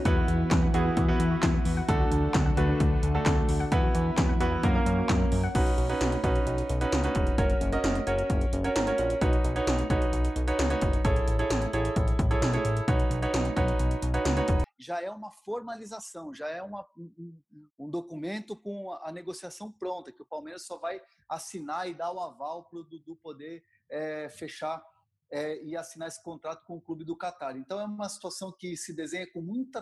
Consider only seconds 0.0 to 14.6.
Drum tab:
CC |----------------|----------------|----------------|x---------------|
HH |x-x-x-x-x-x-x-o-|x-x-x-x-x-x-x-o-|x-x-x-x-x-x-x-o-|xxxxxxxxxxxxxxxx|
CP |----x-------x---|----x-------x---|----x-------x---|----------------|
SD |----o-------o---|----o-------o---|----o-------o---|----o-------o---|
BD |o---o---o---o---|o---o---o---o---|o---o---o---o---|o-----o-------o-|

CC |----------------|----------------|----------------|----------------|
HH |xxxxxxxxxxxxxxxx|xxxxxxxxxxxxxxxx|xxxxxxxxxxxxxxxx|xxxxxxxxxxxxxxxx|
CP |----------------|----------------|----------------|----------------|
SD |----o-------o---|----o-------o---|----o-------o---|----o-------o---|
BD |o-------o-------|o-----o-------o-|o-------o-o-----|o-----o-------o-|